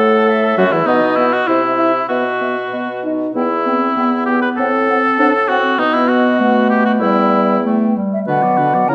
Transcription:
Already playing: A2 A3 A4 F#5
0.30 E5
0.57 F#2 F#3 F#4
0.72 E2 E3 E4
0.86 B2 B3 D#4 D#5 F#5
1.16 B3 E4 F#5
1.33 F#4
1.47 C3 E4 C5 E5
1.78 E4 E5
2.09 B2 B3 F#4 B4 E5
2.41 B3 E5
2.72 B2 B3 D#5
3.04 D#4 D#5
3.35 E2 B3 E4 G5
3.66 B3 C4 G5
3.97 E2 B3 G5
4.26 B3 G4 G5
4.42 B4
4.57 A2 C4 A4 F#5
4.88 C4 F#5
5.18 A2 C4 D4 F#5
5.48 C4 F#4 F#5
5.79 B2 B3 D#4 D#5
5.94 E4
6.09 F#4
6.39 A3 F#5
6.70 G4
6.85 F#4
7.00 E2 G3 B3 E4 G5
7.64 A3
7.96 G3
8.13 E5
8.27 B2 D3 D4 B4 F#5
8.42 F#3 B3 D5
8.57 D3 D4 B4
8.74 F#3 B3 D5
8.88 C#3 E4 A#4 A#5

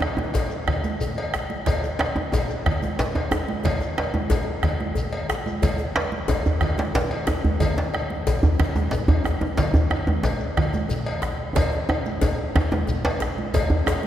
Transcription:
0.00 bombo rim, cowbell, djembe tone, high conga
0.17 bombo rim, djembe tone, high conga
0.34 cowbell, djembe slap, djembe tone, djembe bass, shekere
0.50 djembe slap, shekere
0.67 bombo rim, bombo low, cowbell, high conga, low conga
0.84 djembe tone, high conga, shekere
1.00 high conga, djembe bass, shekere
1.17 cowbell, high conga
1.34 bombo rim, djembe slap, djembe tone
1.50 djembe slap, high conga
1.66 bombo rim, bombo low, cowbell, low conga, djembe bass, shekere
1.83 bombo rim, high conga, djembe tone, shekere
1.99 bombo rim, cowbell, djembe slap, high conga
2.16 bombo rim, djembe tone, high conga
2.32 cowbell, djembe slap, djembe tone, djembe bass, shekere
2.50 djembe slap, shekere
2.66 bombo rim, bombo low, cowbell, high conga, low conga
2.82 high conga, djembe tone, shekere
2.99 djembe slap, high conga, djembe bass, shekere
3.15 cowbell, djembe tone, high conga
3.31 bombo rim, djembe slap, djembe tone
3.48 djembe slap, high conga
3.64 bombo low, cowbell, djembe slap, high conga, djembe bass, low conga, shekere
3.80 bombo rim, djembe slap, djembe tone, shekere
3.98 bombo rim, cowbell, djembe slap
4.14 djembe tone, high conga
4.30 bombo rim, cowbell, djembe slap, djembe tone, high conga, djembe bass, shekere
4.63 bombo rim, bombo low, cowbell, high conga, low conga
4.80 high conga
4.95 djembe bass, shekere
5.13 cowbell
5.29 bombo rim, djembe slap, djembe tone, high conga, shekere
5.46 high conga, shekere
5.62 bombo rim, bombo low, cowbell, djembe bass, low conga, shekere
5.78 bombo rim, djembe tone, high conga, shekere
5.96 bombo rim, cowbell, djembe slap, high conga
6.12 bombo rim, high conga
6.28 cowbell, djembe slap, djembe tone, djembe bass, shekere
6.45 djembe slap, djembe bass, shekere
6.61 bombo rim, bombo low, cowbell, high conga, low conga
6.78 djembe slap, high conga, djembe tone, shekere
6.94 djembe slap, high conga, djembe bass, shekere
7.11 cowbell, high conga
7.27 bombo rim, djembe slap, djembe tone
7.44 djembe slap, high conga, djembe bass
7.60 bombo rim, bombo low, cowbell, djembe bass, low conga, shekere
7.77 bombo rim, djembe slap, djembe tone, high conga, shekere
7.94 bombo rim, cowbell, high conga
8.10 bombo rim, high conga
8.27 cowbell, djembe slap, djembe tone, djembe bass, shekere
8.43 djembe slap, djembe bass, shekere
8.59 bombo rim, bombo low, cowbell, djembe tone, high conga, low conga
8.75 djembe tone, high conga, shekere
8.91 djembe slap, high conga, djembe bass, shekere
9.08 cowbell, high conga, djembe bass
9.24 bombo rim, djembe slap, djembe tone
9.26 djembe tone
9.41 djembe slap, djembe tone, high conga
9.57 bombo rim, bombo low, cowbell, djembe slap, djembe bass, low conga, shekere
9.74 bombo rim, djembe tone, high conga, djembe bass, shekere
9.91 bombo rim, cowbell, djembe tone, high conga
10.07 bombo rim, djembe tone, high conga
10.23 cowbell, djembe slap, djembe tone, djembe bass, shekere
10.40 djembe slap, shekere
10.57 bombo rim, bombo low, cowbell, high conga, low conga
10.73 djembe tone, high conga, shekere
10.89 djembe bass, shekere
11.06 cowbell, high conga
11.22 bombo rim, djembe slap, djembe tone
11.39 djembe slap
11.55 bombo low, cowbell, djembe tone, djembe bass, low conga, shekere
11.72 djembe tone, high conga
11.89 bombo rim, cowbell, djembe slap, djembe tone, high conga
12.06 bombo rim, high conga, shekere
12.21 cowbell, djembe slap, djembe tone, high conga, djembe bass, shekere
12.39 bombo rim
12.55 bombo rim, bombo low, cowbell, djembe slap, djembe tone, low conga
12.71 bombo rim, djembe tone, high conga
12.87 bombo rim, djembe slap, djembe bass, shekere
13.05 cowbell, djembe slap
13.20 bombo rim, djembe slap, djembe tone, shekere
13.38 high conga
13.54 bombo rim, bombo low, cowbell, low conga, djembe bass, shekere
13.70 high conga, djembe bass
13.86 bombo rim, cowbell, djembe slap, djembe tone
14.03 high conga

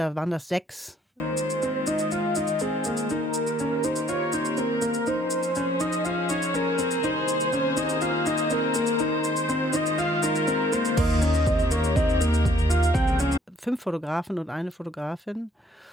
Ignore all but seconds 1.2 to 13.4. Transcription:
Already playing: D#3 A#3 D#4 G#4 C5
1.23 G#3 F4
1.37 shaker
1.50 shaker
1.62 C4, shaker
1.87 D#4 D#5, shaker
1.99 shaker
2.11 F4 F5, shaker
2.35 D#4 D#5, shaker
2.47 shaker
2.59 C4 G#4, shaker
2.84 A#3, shaker
2.97 shaker
3.10 D#4 A#4, shaker
3.19 A#3
3.28 G4
3.34 shaker
3.47 shaker
3.59 C#4, shaker
3.63 A#4
3.84 D#4 C5, shaker
3.96 shaker
4.08 F4 C#5, shaker
4.33 D#4 C5, shaker
4.45 shaker
4.57 C4 A#4, shaker
4.82 A#3, shaker
4.94 shaker
5.06 F3 D#4 C5, shaker
5.14 C#4
5.30 shaker
5.43 G#4, shaker
5.55 C#4, shaker
5.61 C5
5.80 D#4 D#5, shaker
5.92 shaker
6.04 F4 F5, shaker
6.29 D#4 C#5, shaker
6.42 shaker
6.54 C#4 A#4, shaker
6.78 C4, shaker
6.91 shaker
7.03 C2 D#3 D#4 C5, shaker
7.24 A#3
7.28 shaker
7.40 shaker
7.53 C#4, shaker
7.77 D#4 D#5, shaker
7.89 shaker
8.01 F4 F5, shaker
8.26 D#4 D#5, shaker
8.38 shaker
8.50 C4 A#4, shaker
8.74 A#3, shaker
8.86 shaker
8.99 D#4 C5, shaker
9.22 G#3, shaker
9.36 F4, shaker
9.49 C4, shaker
9.73 D#4 D#5, shaker
9.86 shaker
9.98 F4 F5, shaker
10.23 D#4 A#4, shaker
10.35 shaker
10.47 C4, shaker
10.72 A#3 C5, shaker
10.85 shaker
10.97 D#2 A#3 D#5, kick, crash, shaker
11.01 A#3
11.10 A#4, shaker
11.22 C#4 G4, shaker
11.34 shaker
11.47 C4, kick, shaker
11.59 shaker
11.71 A#3 C#5, shaker
11.84 shaker
11.96 C4 D#5, kick, shaker
12.09 shaker
12.20 A#3, shaker
12.34 shaker
12.45 kick, shaker
12.59 shaker
12.69 F4 F5, shaker
12.83 shaker
12.94 C#2 F3 C4 G5, kick, shaker
13.03 C#4 G#4
13.07 shaker
13.19 C#4 C5 F5, shaker
13.32 shaker

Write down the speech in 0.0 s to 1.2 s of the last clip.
Da waren das sechs,